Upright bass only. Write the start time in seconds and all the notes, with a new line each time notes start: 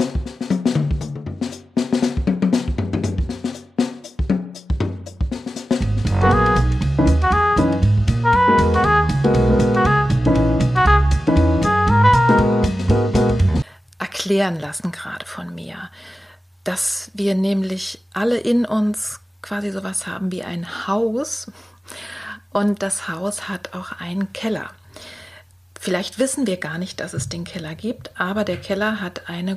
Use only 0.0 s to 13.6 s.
5.80 G#1
6.05 F#1
6.30 A#1
6.55 B1
6.81 C#2
7.05 D#2
7.30 E2
7.56 F#2
7.82 G#2
8.07 A#2
8.32 F#2
8.58 E2
8.83 D#2
9.09 C#2
9.34 B1
9.59 A#1
9.85 C#2
10.10 B1
10.34 A#1
10.60 B1
10.85 C#2
11.11 D#2
11.36 E2
11.62 F#2
11.87 G#2
12.12 B2
12.38 A#2
12.62 F#2
12.88 G#2
13.13 A#2
13.39 F#2
13.48 D#2
13.56 B1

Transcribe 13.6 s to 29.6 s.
erklären lassen, gerade von mir, dass wir nämlich alle in uns quasi sowas haben wie ein Haus und das Haus hat auch einen Keller. Vielleicht wissen wir gar nicht, dass es den Keller gibt, aber der Keller hat eine